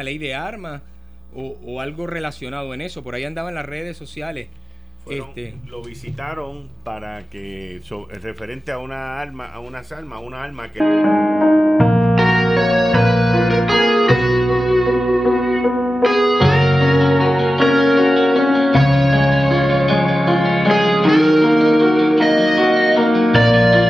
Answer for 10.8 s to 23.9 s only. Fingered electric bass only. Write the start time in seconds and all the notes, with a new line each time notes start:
Already playing: G#1
11.80 A#1
12.94 A#1
14.10 B1
16.41 F#1
18.75 C#2
21.04 D#2
23.34 A#1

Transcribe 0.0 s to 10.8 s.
ley de armas o, o algo relacionado en eso. Por ahí andaban las redes sociales este, lo visitaron para que referente a una arma, a unas armas, una arma que